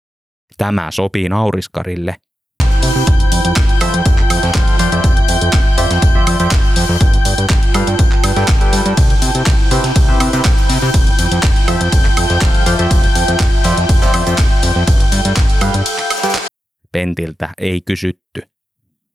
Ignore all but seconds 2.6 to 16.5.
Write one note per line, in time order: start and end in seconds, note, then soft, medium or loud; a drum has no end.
2.60 3.07 E4 medium
2.60 3.68 C5 medium
2.60 8.96 G5 medium
2.60 3.76 B5 loud
2.60 8.96 G6 medium
2.71 closed hi-hat soft
2.82 2.91 C3 loud
2.82 open hi-hat medium
2.82 open hi-hat loud
2.96 3.03 C3 loud
3.07 3.24 F1 loud
3.07 8.97 F4 medium
3.07 kick loud
3.07 closed hi-hat medium
3.20 closed hi-hat soft
3.32 3.40 F2 medium
3.32 closed hi-hat medium
3.32 open hi-hat loud
3.45 3.52 F2 medium
3.45 closed hi-hat medium
3.56 3.65 F1 medium
3.56 kick loud
3.56 snare loud
3.56 clap loud
3.56 closed hi-hat medium
3.69 7.79 E5 medium
3.69 closed hi-hat soft
3.81 3.90 F2 loud
3.81 3.95 F3 loud
3.81 3.95 F4 medium
3.81 3.95 A4 medium
3.81 3.95 C5 medium
3.81 3.95 E5 loud
3.81 closed hi-hat medium
3.81 open hi-hat loud
3.81 high woodblock medium
3.85 5.68 A5 medium
3.94 4.02 F2 medium
3.94 closed hi-hat medium
4.06 4.22 F1 loud
4.06 kick loud
4.06 closed hi-hat medium
4.18 clap soft
4.30 4.39 F2 medium
4.30 snare soft
4.30 closed hi-hat medium
4.30 open hi-hat loud
4.30 high woodblock medium
4.43 4.51 F2 loud
4.43 snare soft
4.43 closed hi-hat soft
4.54 4.63 F1 medium
4.54 4.77 F3 medium
4.54 4.77 F4 medium
4.54 4.77 A4 medium
4.54 4.77 C5 medium
4.54 4.77 F5 loud
4.54 kick loud
4.54 snare loud
4.54 clap loud
4.54 closed hi-hat medium
4.54 closed hi-hat loud
4.68 closed hi-hat soft
4.79 4.88 F2 loud
4.79 4.90 F3 medium
4.79 4.90 F4 medium
4.79 4.90 C5 medium
4.79 4.90 D5 medium
4.79 4.90 F5 loud
4.79 closed hi-hat medium
4.79 open hi-hat loud
4.92 5.00 F2 loud
4.92 5.13 F3 medium
4.92 5.13 F4 medium
4.92 5.13 C5 medium
4.92 5.13 D5 medium
4.92 5.13 E5 medium
4.92 closed hi-hat soft
5.04 5.21 F1 loud
5.04 kick loud
5.04 closed hi-hat medium
5.17 closed hi-hat soft
5.28 5.37 F2 medium
5.28 closed hi-hat medium
5.28 open hi-hat loud
5.35 7.01 C6 medium
5.41 5.49 F2 medium
5.41 closed hi-hat medium
5.53 5.62 F1 medium
5.53 kick loud
5.53 snare loud
5.53 clap loud
5.53 closed hi-hat medium
5.78 5.86 F2 loud
5.78 5.91 F3 medium
5.78 5.91 F4 medium
5.78 5.91 C5 medium
5.78 5.91 D5 medium
5.78 5.91 E5 medium
5.78 closed hi-hat medium
5.78 open hi-hat loud
5.90 5.98 F2 medium
5.90 snare soft
5.90 closed hi-hat medium
6.02 6.19 F1 loud
6.02 kick loud
6.02 closed hi-hat loud
6.02 closed hi-hat medium
6.15 6.25 F3 medium
6.15 6.25 F4 medium
6.15 6.25 C5 medium
6.15 6.25 D5 medium
6.15 6.25 E5 loud
6.27 6.35 F2 medium
6.27 6.38 F3 medium
6.27 6.38 F4 medium
6.27 6.38 C5 medium
6.27 6.38 D5 medium
6.27 6.38 E5 loud
6.27 closed hi-hat medium
6.27 open hi-hat loud
6.27 high woodblock medium
6.39 6.48 F2 loud
6.39 6.52 F3 medium
6.39 6.52 F4 medium
6.39 6.52 C5 medium
6.39 6.52 D5 medium
6.39 6.52 E5 medium
6.39 closed hi-hat soft
6.51 6.60 F1 medium
6.51 kick loud
6.51 snare loud
6.51 clap loud
6.51 closed hi-hat loud
6.51 closed hi-hat medium
6.64 closed hi-hat soft
6.76 6.85 F2 loud
6.76 open hi-hat loud
6.76 open hi-hat medium
6.89 6.97 F2 loud
7.01 7.17 G1 loud
7.01 kick loud
7.01 closed hi-hat medium
7.14 closed hi-hat soft
7.25 7.34 G2 medium
7.25 closed hi-hat medium
7.25 open hi-hat loud
7.33 9.76 A5 medium
7.38 7.46 G2 medium
7.38 closed hi-hat medium
7.42 8.97 B4 medium
7.49 7.58 G1 medium
7.49 kick loud
7.49 snare loud
7.49 clap loud
7.49 closed hi-hat medium
7.63 closed hi-hat soft
7.74 7.83 G2 loud
7.74 7.88 G3 loud
7.74 7.88 G4 medium
7.74 7.88 A4 medium
7.74 7.88 B4 medium
7.74 7.88 F5 loud
7.74 closed hi-hat medium
7.74 open hi-hat loud
7.74 high woodblock medium
7.87 7.95 G2 medium
7.87 closed hi-hat medium
7.99 8.08 G1 medium
7.99 kick loud
7.99 closed hi-hat medium
8.12 clap soft
8.23 8.32 G2 loud
8.23 snare soft
8.23 closed hi-hat medium
8.23 open hi-hat loud
8.23 high woodblock medium
8.36 8.44 G2 medium
8.36 8.49 G3 loud
8.36 8.49 G4 medium
8.36 8.49 A4 medium
8.36 8.49 B4 medium
8.36 8.49 G5 loud
8.36 snare soft
8.36 closed hi-hat soft
8.48 8.57 G1 medium
8.48 kick loud
8.48 snare loud
8.48 clap loud
8.48 closed hi-hat medium
8.48 closed hi-hat loud
8.61 8.96 G3 medium
8.61 8.96 G4 medium
8.61 8.96 A4 medium
8.61 8.96 B4 medium
8.61 8.96 G5 loud
8.61 closed hi-hat soft
8.73 8.81 G2 medium
8.73 closed hi-hat medium
8.73 open hi-hat loud
8.86 8.93 G2 medium
8.86 closed hi-hat soft
8.97 9.14 C2 loud
8.97 10.94 E4 medium
8.97 16.48 G5 medium
8.97 16.48 G6 medium
8.97 kick loud
8.97 closed hi-hat medium
8.97 closed hi-hat loud
8.97 ride medium
9.10 closed hi-hat soft
9.19 9.31 C3 medium
9.19 11.63 C5 medium
9.19 closed hi-hat medium
9.19 open hi-hat loud
9.35 9.43 C3 medium
9.35 closed hi-hat medium
9.46 9.55 C2 medium
9.46 kick loud
9.46 snare loud
9.46 clap loud
9.46 closed hi-hat medium
9.46 ride medium
9.71 9.80 C3 loud
9.71 9.85 C4 medium
9.71 9.85 G4 medium
9.71 9.85 B4 medium
9.71 9.85 C5 medium
9.71 9.85 E5 medium
9.71 closed hi-hat medium
9.71 open hi-hat loud
9.84 9.92 C3 medium
9.84 11.63 B5 medium
9.84 snare soft
9.84 closed hi-hat medium
9.96 10.12 C2 loud
9.96 kick loud
9.96 closed hi-hat medium
9.96 ride medium
10.09 10.19 C4 medium
10.09 10.19 G4 medium
10.09 10.19 B4 medium
10.09 10.19 C5 medium
10.09 10.19 E5 loud
10.20 10.29 C3 medium
10.20 10.31 C4 medium
10.20 10.31 G4 medium
10.20 10.31 B4 medium
10.20 10.31 C5 medium
10.20 10.31 E5 loud
10.20 closed hi-hat medium
10.20 open hi-hat loud
10.20 high woodblock medium
10.33 10.41 C3 loud
10.33 10.46 C4 medium
10.33 10.46 G4 medium
10.33 10.46 B4 medium
10.33 10.46 C5 medium
10.33 10.46 E5 medium
10.33 closed hi-hat soft
10.45 10.53 C2 medium
10.45 kick loud
10.45 snare loud
10.45 clap loud
10.45 closed hi-hat medium
10.45 ride medium
10.58 closed hi-hat soft
10.69 10.78 C3 loud
10.69 open hi-hat loud
10.69 open hi-hat medium
10.82 10.90 C3 loud
10.94 11.11 F1 loud
10.94 15.66 F4 medium
10.94 kick loud
10.94 closed hi-hat medium
10.94 ride medium
11.07 closed hi-hat soft
11.17 11.27 F2 medium
11.17 14.87 E5 medium
11.17 closed hi-hat medium
11.17 open hi-hat loud
11.26 13.55 A5 medium
11.31 11.39 F2 medium
11.31 closed hi-hat medium
11.43 11.52 F1 medium
11.43 kick loud
11.43 snare loud
11.43 clap loud
11.43 closed hi-hat loud
11.43 closed hi-hat medium
11.43 ride medium
11.56 closed hi-hat soft
11.68 11.76 F2 loud
11.68 11.82 F3 loud
11.68 11.82 F4 medium
11.68 11.82 A4 medium
11.68 11.82 C5 medium
11.68 11.82 E5 loud
11.68 closed hi-hat medium
11.68 open hi-hat loud
11.68 high woodblock medium
11.81 11.89 F2 medium
11.81 closed hi-hat medium
11.92 12.09 F1 loud
11.92 kick loud
11.92 closed hi-hat medium
11.92 closed hi-hat loud
11.92 ride medium
12.05 clap soft
12.17 12.26 F2 medium
12.17 snare soft
12.17 closed hi-hat medium
12.17 open hi-hat loud
12.17 high woodblock medium
12.29 12.38 F2 loud
12.29 snare soft
12.29 closed hi-hat soft
12.41 12.50 F1 medium
12.41 12.63 F3 medium
12.41 12.63 F4 medium
12.41 12.63 A4 medium
12.41 12.63 C5 medium
12.41 12.63 F5 loud
12.41 kick loud
12.41 snare loud
12.41 clap loud
12.41 closed hi-hat medium
12.41 ride medium
12.55 closed hi-hat soft
12.66 12.75 F2 loud
12.66 12.77 F3 medium
12.66 12.77 F4 medium
12.66 12.77 C5 medium
12.66 12.77 D5 medium
12.66 12.77 F5 loud
12.66 closed hi-hat medium
12.66 open hi-hat loud
12.79 12.87 F2 loud
12.79 13.00 F3 medium
12.79 13.00 F4 medium
12.79 13.00 C5 medium
12.79 13.00 D5 medium
12.79 13.00 E5 medium
12.79 closed hi-hat soft
12.91 13.08 F1 loud
12.91 kick loud
12.91 closed hi-hat medium
12.91 ride medium
13.04 closed hi-hat soft
13.15 13.24 F2 medium
13.15 closed hi-hat medium
13.15 open hi-hat loud
13.28 13.36 F2 medium
13.28 closed hi-hat medium
13.40 13.49 F1 medium
13.40 kick loud
13.40 snare loud
13.40 clap loud
13.40 closed hi-hat medium
13.40 ride medium
13.64 13.73 F2 loud
13.64 13.78 F3 medium
13.64 13.78 F4 medium
13.64 13.78 C5 medium
13.64 13.78 D5 medium
13.64 13.78 E5 medium
13.64 14.88 C6 medium
13.64 snare loud
13.64 closed hi-hat medium
13.64 open hi-hat loud
13.77 13.85 F2 medium
13.77 closed hi-hat medium
13.89 14.06 F1 loud
13.89 kick loud
13.89 closed hi-hat medium
13.89 ride medium
14.02 14.12 F3 medium
14.02 14.12 F4 medium
14.02 14.12 C5 medium
14.02 14.12 D5 medium
14.02 14.12 E5 loud
14.02 snare loud
14.02 closed hi-hat medium
14.14 14.22 F2 medium
14.14 14.25 F3 medium
14.14 14.25 F4 medium
14.14 14.25 C5 medium
14.14 14.25 D5 medium
14.14 14.25 E5 loud
14.14 open hi-hat loud
14.14 high woodblock medium
14.27 14.34 F2 loud
14.27 14.39 F3 medium
14.27 14.39 F4 medium
14.27 14.39 C5 medium
14.27 14.39 D5 medium
14.27 14.39 E5 medium
14.27 closed hi-hat soft
14.27 closed hi-hat medium
14.38 14.47 F1 medium
14.38 kick loud
14.38 snare loud
14.38 clap loud
14.38 closed hi-hat medium
14.38 ride medium
14.62 14.71 F2 loud
14.62 closed hi-hat medium
14.62 open hi-hat loud
14.76 14.84 F2 loud
14.87 15.04 G1 loud
14.87 16.48 A4 medium
14.87 kick loud
14.87 closed hi-hat medium
14.87 ride medium
15.00 closed hi-hat soft
15.12 15.21 G2 medium
15.12 closed hi-hat medium
15.12 open hi-hat loud
15.25 15.33 G2 medium
15.25 closed hi-hat medium
15.36 15.45 G1 medium
15.36 kick loud
15.36 snare loud
15.36 clap loud
15.36 closed hi-hat medium
15.36 ride medium
15.50 closed hi-hat soft
15.56 16.48 F5 medium
15.61 15.70 G2 loud
15.61 15.75 G3 loud
15.61 15.75 G4 medium
15.61 15.75 A4 medium
15.61 15.75 B4 medium
15.61 15.75 F5 loud
15.61 closed hi-hat medium
15.61 open hi-hat loud
15.61 high woodblock medium
15.74 15.82 G2 medium
15.74 16.48 B5 loud
15.74 closed hi-hat medium
15.86 closed hi-hat medium
15.86 closed hi-hat loud
15.86 ride medium
15.98 clap soft
15.98 closed hi-hat soft
16.10 snare medium
16.10 closed hi-hat medium
16.10 open hi-hat loud
16.10 high woodblock medium
16.17 snare loud
16.17 closed hi-hat medium
16.23 16.36 G3 loud
16.23 16.36 G4 medium
16.23 16.36 A4 medium
16.23 16.36 B4 medium
16.23 16.36 G5 loud
16.23 snare medium
16.23 closed hi-hat soft
16.23 closed hi-hat medium
16.29 snare medium
16.29 closed hi-hat medium
16.35 snare loud
16.35 clap loud
16.35 closed hi-hat medium
16.35 ride medium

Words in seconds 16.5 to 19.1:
Pentiltä ei kysytty.